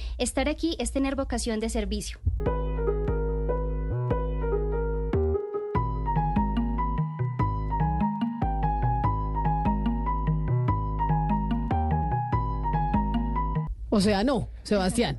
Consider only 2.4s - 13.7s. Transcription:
2.46 3.05 G#1 loud
2.46 2.75 B4 loud
2.77 2.86 A#4 medium
2.87 3.06 G#4 medium
3.08 3.91 G#1 loud
3.08 3.46 A#4 medium
3.49 4.07 B4 medium
3.90 4.09 B2 loud
4.10 5.09 G#1 loud
4.10 4.39 B4 medium
4.41 4.51 A#4 medium
4.52 4.71 G#4 medium
4.72 5.11 A#4 medium
5.13 5.33 D#2 loud
5.13 5.32 G4 medium
5.34 5.52 G#4 medium
5.54 5.73 G#4 medium
5.75 6.07 G#1 loud
5.75 6.78 A#2 medium
5.75 6.04 B5 loud
6.06 6.35 G1 loud
6.06 6.15 A#5 medium
6.16 6.96 D#3 medium
6.16 6.35 G#5 medium
6.36 6.96 G#1 loud
6.36 7.39 G#3 medium
6.36 6.75 A#5 medium
6.57 7.60 A#3 loud
6.78 7.36 B5 medium
6.98 7.79 D#3 medium
7.19 8.22 B2 medium
7.39 7.82 G#1 loud
7.39 8.42 G#2 loud
7.39 7.68 B5 loud
7.70 7.80 A#5 medium
7.80 8.00 B1 loud
7.80 8.62 D#3 medium
7.80 7.99 G#5 medium
8.01 9.03 G#3 medium
8.01 8.39 A#5 medium
8.21 9.04 A#3 loud
8.41 9.01 G#1 loud
8.41 8.61 G5 medium
8.63 9.04 D#3 medium
8.63 8.82 G#5 medium
8.82 9.03 B2 medium
8.82 9.02 G#5 medium
9.04 9.63 G#1 loud
9.04 10.07 G#2 loud
9.04 9.33 B5 loud
9.35 9.44 A#5 medium
9.44 10.26 D#3 medium
9.44 9.64 G#5 medium
9.65 10.49 G#1 loud
9.65 10.68 G#3 medium
9.65 10.04 A#5 medium
9.86 10.88 A#3 medium
10.06 10.64 B5 medium
10.27 11.08 D#3 loud
10.47 10.67 B2 loud
10.47 11.50 B2 medium
10.68 11.67 G#1 loud
10.68 11.71 G#2 loud
10.68 10.97 B5 loud
10.99 11.08 A#5 medium
11.09 11.90 D#3 medium
11.09 11.28 G#5 medium
11.29 12.32 G#3 medium
11.29 11.68 A#5 medium
11.51 12.33 A#3 loud
11.71 12.03 D#2 loud
11.71 11.90 G5 medium
11.91 12.32 D#3 medium
11.91 12.10 G#5 medium
12.01 12.11 A#1 loud
12.11 12.32 B2 medium
12.11 12.31 G#5 medium
12.32 12.65 G#1 loud
12.32 13.35 A#2 medium
12.32 12.61 B5 loud
12.63 12.92 G1 loud
12.63 12.73 A#5 medium
12.73 13.54 D#3 medium
12.73 12.93 G#5 medium
12.94 13.53 G#1 loud
12.94 13.67 G#3 medium
12.94 13.32 A#5 medium
13.14 13.67 A#3 medium
13.36 13.67 B5 medium
13.55 13.67 D#3 medium

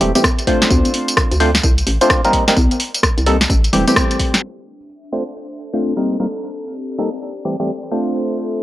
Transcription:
0.01 0.12 E1 medium
0.01 0.12 E3 medium
0.01 0.12 G3 medium
0.01 0.12 A3 medium
0.01 0.12 C4 medium
0.01 0.12 G4 medium
0.01 open hi-hat loud
0.15 0.26 E3 medium
0.15 0.26 G3 medium
0.15 0.26 A3 medium
0.15 0.26 C4 medium
0.15 0.26 G4 medium
0.15 closed hi-hat medium
0.15 tambourine medium
0.15 high conga medium
0.24 kick loud
0.24 cross-stick loud
0.24 tambourine medium
0.39 closed hi-hat medium
0.39 tambourine soft
0.47 1.38 A3 medium
0.47 1.38 C4 medium
0.47 1.38 D4 medium
0.47 1.38 F4 medium
0.47 1.38 C5 loud
0.47 kick medium
0.47 open hi-hat loud
0.62 snare medium
0.62 closed hi-hat medium
0.62 tambourine medium
0.70 0.82 D2 medium
0.70 kick loud
0.70 tambourine medium
0.70 high conga medium
0.85 closed hi-hat soft
0.85 tambourine soft
0.94 open hi-hat loud
1.08 closed hi-hat medium
1.08 tambourine medium
1.17 kick loud
1.17 cross-stick loud
1.17 tambourine medium
1.31 1.60 D2 medium
1.31 closed hi-hat soft
1.31 tambourine soft
1.40 1.51 A3 loud
1.40 1.51 C4 medium
1.40 1.51 D4 medium
1.40 1.51 F4 medium
1.40 1.51 C5 loud
1.40 open hi-hat loud
1.55 snare medium
1.55 closed hi-hat medium
1.55 tambourine medium
1.63 1.83 C2 loud
1.63 kick loud
1.63 tambourine soft
1.78 closed hi-hat medium
1.78 tambourine soft
1.87 1.98 A1 medium
1.87 open hi-hat loud
2.01 2.21 A3 medium
2.01 2.21 C4 medium
2.01 2.21 D4 medium
2.01 2.21 F4 medium
2.01 2.21 C5 loud
2.01 closed hi-hat medium
2.01 tambourine medium
2.10 kick loud
2.10 cross-stick loud
2.10 tambourine medium
2.25 2.45 G3 medium
2.25 2.45 A#3 medium
2.25 2.45 C4 medium
2.25 2.45 D#4 medium
2.25 2.45 A#4 loud
2.25 closed hi-hat medium
2.25 tambourine soft
2.33 kick medium
2.33 open hi-hat loud
2.48 2.54 G3 medium
2.48 2.54 A#3 medium
2.48 2.54 C4 medium
2.48 2.54 D#4 medium
2.48 2.54 A#4 loud
2.48 snare medium
2.48 closed hi-hat medium
2.48 tambourine medium
2.57 2.68 C2 loud
2.57 kick loud
2.57 tambourine soft
2.57 high conga medium
2.71 closed hi-hat soft
2.71 tambourine soft
2.80 open hi-hat loud
2.94 closed hi-hat medium
2.94 tambourine medium
3.03 kick loud
3.03 cross-stick loud
3.03 tambourine soft
3.18 3.46 C2 medium
3.18 closed hi-hat soft
3.18 tambourine soft
3.26 3.37 G3 medium
3.26 3.37 A#3 medium
3.26 3.37 C4 medium
3.26 3.37 D#4 medium
3.26 3.37 A4 loud
3.26 open hi-hat loud
3.41 snare medium
3.41 closed hi-hat medium
3.41 tambourine medium
3.50 3.69 A1 loud
3.50 kick loud
3.50 tambourine soft
3.64 closed hi-hat medium
3.64 tambourine soft
3.73 3.84 E1 medium
3.73 3.85 E3 medium
3.73 3.85 G3 medium
3.73 3.85 A3 medium
3.73 3.85 C4 medium
3.73 3.85 G4 loud
3.73 open hi-hat loud
3.87 4.42 E3 medium
3.87 4.42 G3 medium
3.87 4.42 A3 medium
3.87 4.42 C4 medium
3.87 4.42 G4 medium
3.87 closed hi-hat medium
3.87 tambourine medium
3.87 high conga medium
3.96 kick loud
3.96 cross-stick loud
3.96 tambourine medium
4.11 closed hi-hat medium
4.11 tambourine soft
4.19 kick medium
4.19 open hi-hat loud
4.34 snare medium
4.34 closed hi-hat medium
4.34 tambourine medium
4.43 6.52 D4 medium
4.43 tambourine soft
4.57 tambourine soft
4.63 6.05 E5 medium
4.80 tambourine medium
4.89 tambourine soft
5.04 tambourine soft
5.12 5.23 A3 loud
5.12 5.23 C4 medium
5.12 5.23 D4 medium
5.12 5.23 F4 medium
5.12 5.23 C5 loud
5.17 6.52 A4 medium
5.27 tambourine soft
5.36 tambourine soft
5.50 tambourine soft
5.73 5.93 A3 medium
5.73 5.93 C4 medium
5.73 5.93 D4 medium
5.73 5.93 F4 medium
5.73 5.93 C5 medium
5.73 tambourine medium
5.82 tambourine soft
5.97 6.16 G3 medium
5.97 6.16 A#3 medium
5.97 6.16 C4 medium
5.97 6.16 D#4 medium
5.97 6.17 A#4 medium
5.97 tambourine soft
6.06 7.61 C4 medium
6.20 6.26 G3 medium
6.20 6.26 A#3 medium
6.20 6.26 C4 medium
6.20 6.26 D#4 medium
6.20 6.26 A#4 loud
6.20 tambourine medium
6.29 tambourine soft
6.35 7.62 G4 medium
6.43 tambourine soft
6.51 7.61 D5 medium
6.67 tambourine medium
6.75 tambourine soft
6.90 tambourine soft
6.98 7.09 G3 medium
6.98 7.09 A#3 medium
6.98 7.09 C4 medium
6.98 7.09 D#4 medium
6.98 7.09 A4 medium
7.13 tambourine medium
7.22 8.62 A4 medium
7.22 tambourine soft
7.36 tambourine soft
7.45 7.56 E3 medium
7.45 7.56 G3 medium
7.45 7.56 A3 medium
7.45 7.56 C4 medium
7.45 7.56 G4 medium
7.60 7.71 E3 medium
7.60 7.71 G3 medium
7.60 7.71 A3 medium
7.60 7.71 C4 medium
7.60 7.71 G4 medium
7.60 tambourine medium
7.65 8.62 E5 medium
7.65 8.15 B5 medium
7.65 tambourine soft
7.83 tambourine soft
7.92 8.62 A3 medium
7.92 8.62 C4 medium
7.92 8.62 D4 medium
7.92 8.62 F4 medium
7.92 8.62 C5 loud
8.06 tambourine medium
8.15 8.62 D4 medium
8.15 tambourine soft
8.29 tambourine soft
8.53 tambourine medium

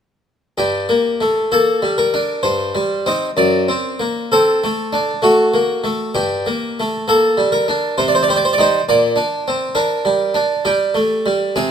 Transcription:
0.58 0.88 G2 soft
0.58 1.38 G4 medium
0.89 1.22 A#3 soft
1.21 1.52 A3 soft
1.52 1.84 A#3 soft
1.52 1.98 A4 medium
1.82 2.15 G3 soft
1.98 2.44 A#4 medium
2.14 2.44 D4 soft
2.43 2.74 G2 soft
2.43 3.37 C5 medium
2.75 3.08 G3 soft
3.06 3.29 C4 soft
3.06 3.29 D#4 soft
3.37 3.68 F#2 soft
3.37 4.32 D5 medium
3.69 4.02 C4 soft
4.00 4.32 A#3 soft
4.32 4.65 C4 soft
4.32 5.10 A4 medium
4.64 4.96 A3 soft
4.93 5.25 D4 soft
5.22 5.55 A3 soft
5.22 6.15 F#4 medium
5.54 5.85 A#3 soft
5.84 6.15 A3 soft
6.15 6.45 G2 soft
6.15 6.93 G4 medium
6.46 6.78 A#3 soft
6.80 7.09 A3 soft
7.08 7.39 A#3 soft
7.08 7.47 A4 medium
7.37 7.69 G3 soft
7.52 7.98 A#4 medium
7.68 7.98 D4 soft
7.98 8.27 C3 medium
7.98 8.06 C5 medium
8.08 8.15 D5 medium
8.15 8.22 C5 medium
8.23 8.30 D5 medium
8.29 8.57 G3 soft
8.29 8.37 C5 medium
8.36 8.44 D5 medium
8.45 8.53 C5 medium
8.53 8.61 D5 medium
8.58 8.79 G3 soft
8.58 8.79 D#4 soft
8.58 8.83 C5 medium
8.89 9.17 A#2 medium
8.89 9.64 D5 medium
9.16 9.48 D4 soft
9.48 9.77 C4 soft
9.75 10.07 D4 soft
9.75 10.52 A#4 medium
10.05 10.37 G3 soft
10.34 10.67 D4 soft
10.65 10.97 G3 soft
10.65 11.55 G4 medium
10.94 11.25 A3 soft
11.26 11.55 G3 soft
11.56 11.71 C3 medium
11.56 11.71 G#4 medium

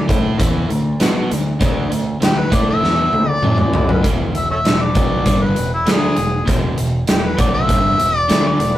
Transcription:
0.08 0.37 A2 medium
0.08 0.38 A3 medium
0.08 0.38 E4 medium
0.08 0.38 A4 medium
0.08 kick loud
0.08 closed hi-hat medium
0.38 0.68 E2 medium
0.38 0.68 E3 medium
0.38 0.68 B3 loud
0.38 0.68 E4 loud
0.38 kick loud
0.38 closed hi-hat medium
0.70 0.98 D2 medium
0.70 0.94 D3 medium
0.70 0.94 A3 medium
0.70 closed hi-hat medium
1.00 1.28 B2 medium
1.00 1.29 B3 medium
1.00 1.30 F#4 medium
1.00 1.30 B4 medium
1.00 snare medium
1.00 closed hi-hat medium
1.30 1.59 D2 medium
1.30 1.54 D3 medium
1.30 1.55 A3 medium
1.30 closed hi-hat medium
1.60 1.89 D2 medium
1.60 1.89 D3 medium
1.60 1.90 A3 loud
1.60 1.90 D4 loud
1.60 kick medium
1.60 closed hi-hat medium
1.90 2.20 D2 medium
1.90 2.15 D3 medium
1.90 2.15 A3 medium
1.90 closed hi-hat medium
2.21 2.50 D2 medium
2.21 2.45 D3 medium
2.21 2.46 A3 medium
2.21 2.40 G4 loud
2.21 snare loud
2.21 closed hi-hat medium
2.39 2.57 B4 medium
2.51 2.80 A2 medium
2.51 2.81 A3 medium
2.51 2.81 E4 medium
2.51 2.82 A4 medium
2.51 kick loud
2.51 closed hi-hat medium
2.55 2.68 D5 medium
2.70 3.30 E5 medium
2.81 3.11 E2 medium
2.81 3.11 E3 medium
2.81 3.12 B3 medium
2.81 3.12 E4 loud
2.81 snare medium
3.12 3.41 D2 medium
3.12 3.37 D3 medium
3.12 3.37 A3 medium
3.12 high tom medium
3.30 3.57 D5 medium
3.42 4.00 F#2 medium
3.42 4.03 F#3 medium
3.42 4.03 C#4 medium
3.42 4.03 F#4 medium
3.42 mid tom medium
3.58 3.93 D5 medium
3.58 mid tom medium
3.74 floor tom loud
3.89 4.04 B4 medium
3.89 floor tom medium
4.03 4.32 E1 medium
4.03 4.33 E2 medium
4.03 4.33 B2 loud
4.03 4.34 E3 loud
4.03 kick loud
4.03 closed hi-hat medium
4.34 4.63 E1 medium
4.34 4.59 E2 medium
4.34 4.59 B2 medium
4.34 4.49 E5 medium
4.34 closed hi-hat medium
4.51 4.57 A4 medium
4.51 4.59 C#5 medium
4.51 4.83 E5 medium
4.65 4.93 E1 medium
4.65 4.89 E2 medium
4.65 4.89 B2 medium
4.65 snare loud
4.65 closed hi-hat medium
4.82 5.45 D5 medium
4.94 5.24 B1 medium
4.94 5.24 B2 medium
4.94 5.24 F#3 medium
4.94 5.25 B3 loud
4.94 kick loud
4.94 closed hi-hat medium
5.25 5.54 G1 medium
5.25 5.55 G2 medium
5.25 5.55 D3 loud
5.25 5.55 G3 medium
5.25 kick medium
5.25 closed hi-hat medium
5.43 5.71 B4 medium
5.56 5.85 E1 medium
5.56 5.80 E2 medium
5.56 5.80 B2 medium
5.56 closed hi-hat medium
5.74 5.87 E4 medium
5.87 6.16 D2 medium
5.87 6.16 D3 medium
5.87 6.16 A3 loud
5.87 6.16 D4 medium
5.87 snare loud
5.87 closed hi-hat medium
5.91 6.48 G#4 loud
6.16 6.46 E1 medium
6.16 6.41 E2 medium
6.16 6.41 B2 medium
6.16 closed hi-hat medium
6.46 6.76 E1 medium
6.46 6.76 E2 medium
6.46 6.76 B2 medium
6.46 6.77 E3 loud
6.46 kick medium
6.46 closed hi-hat medium
6.77 7.06 E1 medium
6.77 7.02 E2 medium
6.77 7.02 B2 medium
6.77 closed hi-hat medium
7.07 7.36 E1 medium
7.07 7.32 E2 medium
7.07 7.33 B2 medium
7.07 7.26 G4 medium
7.07 snare loud
7.07 closed hi-hat medium
7.25 7.38 B4 medium
7.38 7.67 B1 medium
7.38 7.68 B2 medium
7.38 7.68 F#3 medium
7.38 7.68 B3 loud
7.38 7.54 D5 medium
7.38 kick loud
7.38 closed hi-hat medium
7.54 8.17 E5 loud
7.68 7.97 G1 loud
7.68 7.98 G2 medium
7.68 7.98 D3 loud
7.68 7.98 G3 loud
7.68 kick medium
7.68 closed hi-hat medium
7.99 8.27 E1 medium
7.99 8.23 E2 medium
7.99 8.23 B2 medium
7.99 closed hi-hat medium
8.17 8.47 D5 loud
8.28 8.58 D2 medium
8.28 8.58 D3 medium
8.28 8.59 A3 medium
8.28 8.59 D4 loud
8.28 snare loud
8.28 closed hi-hat medium
8.47 8.77 D5 medium
8.59 8.77 E1 medium
8.59 8.77 E2 medium
8.59 8.77 B2 medium
8.59 closed hi-hat medium

